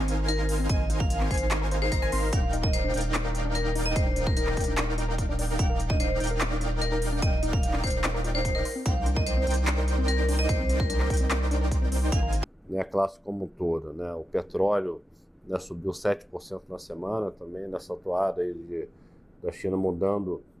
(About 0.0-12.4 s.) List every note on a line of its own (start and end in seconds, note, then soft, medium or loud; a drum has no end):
0.00 0.67 G#1 medium
0.00 0.67 D#4 medium
0.00 0.67 A#4 medium
0.00 0.67 C5 medium
0.00 0.67 F5 medium
0.00 0.67 G#5 medium
0.08 0.11 C4 medium
0.08 closed hi-hat medium
0.29 0.33 D#4 loud
0.29 0.46 A#4 loud
0.29 closed hi-hat medium
0.39 0.45 A#4 loud
0.49 open hi-hat loud
0.59 0.63 C4 loud
0.69 1.29 G#1 loud
0.69 1.28 D#4 medium
0.69 1.28 A#4 medium
0.69 1.28 C5 medium
0.69 0.87 D#5 medium
0.69 1.28 F5 medium
0.69 1.28 G#5 medium
0.69 kick loud
0.69 closed hi-hat medium
0.90 0.94 D#4 loud
0.90 closed hi-hat medium
1.00 1.06 A#4 loud
1.00 1.18 F5 medium
1.00 kick loud
1.10 closed hi-hat medium
1.21 1.25 C4 loud
1.21 clap soft
1.31 1.90 G#1 loud
1.31 1.33 C4 medium
1.31 1.90 D#4 medium
1.31 1.90 A#4 medium
1.31 1.90 C5 medium
1.31 1.48 C5 medium
1.31 1.90 F5 medium
1.31 1.90 G#5 medium
1.31 kick medium
1.31 closed hi-hat medium
1.34 closed hi-hat medium
1.37 closed hi-hat medium
1.51 1.55 D#4 loud
1.51 clap loud
1.51 closed hi-hat medium
1.61 1.67 A#4 loud
1.71 1.76 C5 loud
1.71 closed hi-hat medium
1.82 1.86 G#4 loud
1.82 1.88 C5 medium
1.92 2.00 G#1 loud
1.92 2.00 D#4 loud
1.92 2.00 A#4 medium
1.92 1.98 C5 medium
1.92 2.00 C5 medium
1.92 1.96 D#5 loud
1.92 2.00 F5 medium
1.92 2.00 A#5 loud
1.92 kick medium
1.92 closed hi-hat medium
2.02 2.10 G#1 loud
2.02 2.10 D#4 medium
2.02 2.37 A#4 medium
2.02 2.10 A#4 medium
2.02 2.10 C5 medium
2.02 2.05 C5 medium
2.02 2.10 F5 medium
2.02 2.10 G#5 loud
2.12 2.31 G#1 loud
2.12 2.19 C4 medium
2.12 2.28 D#4 medium
2.12 2.28 A#4 medium
2.12 2.28 C5 medium
2.12 2.28 F5 medium
2.12 2.28 C6 medium
2.12 open hi-hat loud
2.23 2.27 C5 medium
2.33 2.92 D#1 loud
2.33 2.35 D4 medium
2.33 2.92 D#4 medium
2.33 2.92 A#4 medium
2.33 2.92 D5 medium
2.33 2.50 F5 medium
2.33 2.92 F5 medium
2.33 2.92 G5 loud
2.33 kick loud
2.33 closed hi-hat medium
2.53 2.57 D#4 loud
2.53 closed hi-hat medium
2.63 2.69 A#4 loud
2.63 2.71 D#5 medium
2.63 kick loud
2.73 2.91 C5 medium
2.73 closed hi-hat medium
2.84 2.88 D4 loud
2.94 3.94 D#1 loud
2.94 2.96 D4 medium
2.94 3.94 D#4 medium
2.94 3.94 A#4 medium
2.94 3.94 D5 medium
2.94 3.94 F5 medium
2.94 3.94 G5 medium
2.94 closed hi-hat medium
2.97 closed hi-hat medium
3.01 closed hi-hat medium
3.14 3.18 D#4 loud
3.14 clap loud
3.14 closed hi-hat medium
3.25 3.31 A#4 loud
3.35 closed hi-hat medium
3.45 3.49 D4 loud
3.55 3.58 D4 medium
3.55 3.73 A#4 loud
3.55 closed hi-hat medium
3.75 3.80 D#4 loud
3.75 open hi-hat loud
3.86 3.92 A#4 loud
3.86 3.94 D#5 loud
3.96 4.55 D#1 loud
3.96 4.55 D#4 medium
3.96 4.55 A#4 medium
3.96 4.25 C5 medium
3.96 4.55 D5 medium
3.96 4.55 F5 medium
3.96 4.55 G5 medium
3.96 kick loud
3.96 closed hi-hat medium
4.06 4.10 D4 loud
4.16 4.19 D4 medium
4.16 closed hi-hat medium
4.27 4.35 A#4 medium
4.27 kick loud
4.37 4.41 D#4 loud
4.37 4.78 A#4 medium
4.37 closed hi-hat medium
4.47 4.53 A#4 loud
4.47 clap soft
4.57 5.57 D#1 loud
4.57 5.57 D#4 medium
4.57 5.57 A#4 medium
4.57 5.57 D5 medium
4.57 5.57 F5 medium
4.57 5.57 G5 medium
4.57 kick medium
4.57 closed hi-hat soft
4.61 closed hi-hat medium
4.64 4.72 D4 loud
4.64 closed hi-hat medium
4.78 4.80 D4 medium
4.78 clap loud
4.78 closed hi-hat medium
4.98 5.02 D#4 loud
4.98 closed hi-hat medium
5.08 5.14 A#4 loud
5.18 kick medium
5.18 closed hi-hat medium
5.29 5.33 D4 loud
5.39 5.41 D4 medium
5.39 open hi-hat medium
5.59 6.18 D#1 loud
5.59 5.63 D#4 loud
5.59 6.18 D#4 medium
5.59 6.18 A#4 medium
5.59 6.18 D5 medium
5.59 6.18 F5 medium
5.59 5.77 F5 medium
5.59 6.18 G5 loud
5.59 kick loud
5.59 closed hi-hat medium
5.69 5.76 A#4 loud
5.80 closed hi-hat medium
5.90 5.94 D4 loud
5.90 5.98 D#5 medium
5.90 kick loud
6.00 6.03 D4 medium
6.00 6.18 C5 medium
6.00 closed hi-hat medium
6.20 7.20 D#1 medium
6.20 7.20 D#4 medium
6.20 6.25 D#4 loud
6.20 7.20 A#4 medium
6.20 7.20 D5 medium
6.20 7.20 F5 medium
6.20 7.20 G5 medium
6.20 closed hi-hat soft
6.24 closed hi-hat medium
6.27 6.37 A#4 loud
6.27 closed hi-hat medium
6.41 clap loud
6.41 closed hi-hat medium
6.51 6.55 D4 loud
6.61 6.64 D4 medium
6.61 closed hi-hat medium
6.81 6.86 D#4 loud
6.81 6.99 A#4 loud
6.81 closed hi-hat medium
6.92 6.98 A#4 loud
7.02 open hi-hat medium
7.12 7.16 D4 loud
7.22 7.82 D#1 loud
7.22 7.25 D4 medium
7.22 7.81 D#4 medium
7.22 7.81 A#4 medium
7.22 7.81 D5 medium
7.22 7.40 D#5 medium
7.22 7.81 F5 medium
7.22 7.81 G5 medium
7.22 kick loud
7.22 closed hi-hat medium
7.43 7.47 D#4 loud
7.43 closed hi-hat medium
7.53 7.59 A#4 loud
7.53 7.71 F5 medium
7.53 kick loud
7.63 closed hi-hat medium
7.73 7.78 D4 loud
7.73 clap soft
7.83 8.62 D#1 loud
7.83 7.86 D4 medium
7.83 8.64 D#4 medium
7.83 8.64 A#4 medium
7.83 8.01 C5 medium
7.83 8.64 D5 medium
7.83 8.64 F5 medium
7.83 8.64 G5 medium
7.83 kick medium
7.83 closed hi-hat soft
7.87 closed hi-hat medium
7.90 closed hi-hat medium
8.04 8.08 D#4 loud
8.04 clap loud
8.04 closed hi-hat medium
8.14 8.20 A#4 loud
8.24 8.27 F4 medium
8.24 closed hi-hat medium
8.34 8.39 D4 loud
8.34 8.41 C5 medium
8.45 8.49 F4 medium
8.45 8.51 C5 medium
8.45 kick medium
8.45 closed hi-hat medium
8.55 8.69 A#4 medium
8.55 8.59 D#5 loud
8.65 8.68 C5 medium
8.65 open hi-hat medium
8.75 8.82 C4 medium
8.86 9.45 C2 loud
8.86 8.88 C4 medium
8.86 9.45 D#4 medium
8.86 9.45 A#4 medium
8.86 9.45 C5 medium
8.86 9.45 D5 medium
8.86 9.03 F5 medium
8.86 9.45 G5 loud
8.86 kick loud
8.86 closed hi-hat medium
9.06 9.10 D4 loud
9.06 closed hi-hat medium
9.16 9.23 A#4 loud
9.16 9.25 D#5 medium
9.16 kick loud
9.26 9.44 C5 medium
9.26 closed hi-hat medium
9.37 9.41 C4 loud
9.47 10.47 C2 loud
9.47 9.49 C4 medium
9.47 10.47 D#4 medium
9.47 10.47 A#4 medium
9.47 10.47 C5 medium
9.47 10.47 D5 medium
9.47 10.47 G5 medium
9.47 closed hi-hat soft
9.50 closed hi-hat medium
9.54 closed hi-hat medium
9.67 9.71 D4 loud
9.67 clap loud
9.67 closed hi-hat medium
9.78 9.84 A#4 loud
9.88 closed hi-hat medium
9.98 10.02 C4 loud
10.08 10.11 C4 medium
10.08 10.26 A#4 loud
10.08 closed hi-hat medium
10.28 10.33 D4 loud
10.28 open hi-hat loud
10.39 10.45 A#4 loud
10.39 10.47 D#5 loud
10.49 11.08 C2 loud
10.49 11.08 D#4 medium
10.49 11.08 A#4 medium
10.49 11.08 C5 medium
10.49 10.78 C5 loud
10.49 11.08 D5 medium
10.49 11.08 G5 medium
10.49 kick loud
10.49 closed hi-hat medium
10.59 10.63 C4 loud
10.69 10.72 C4 medium
10.69 closed hi-hat medium
10.80 10.88 A#4 medium
10.80 kick loud
10.90 10.94 D4 loud
10.90 11.31 A#4 medium
10.90 closed hi-hat medium
11.00 11.06 A#4 loud
11.00 clap soft
11.10 12.10 C2 loud
11.10 12.10 D#4 medium
11.10 12.10 A#4 medium
11.10 12.10 C5 medium
11.10 12.10 D5 medium
11.10 12.10 G5 medium
11.10 kick medium
11.10 closed hi-hat soft
11.14 closed hi-hat medium
11.17 11.24 C4 loud
11.17 closed hi-hat medium
11.31 11.33 C4 medium
11.31 clap loud
11.31 closed hi-hat medium
11.51 11.55 D4 loud
11.51 closed hi-hat medium
11.61 11.67 A#4 loud
11.71 kick medium
11.71 closed hi-hat medium
11.82 11.86 C4 loud
11.92 11.94 C4 medium
11.92 open hi-hat loud
12.12 12.44 G#1 loud
12.12 12.16 D#4 loud
12.12 12.44 D#4 medium
12.12 12.44 A#4 medium
12.12 12.44 C5 medium
12.12 12.30 F5 medium
12.12 12.44 F5 medium
12.12 12.44 G#5 loud
12.12 kick loud
12.12 closed hi-hat medium
12.22 12.29 A#4 loud
12.33 closed hi-hat medium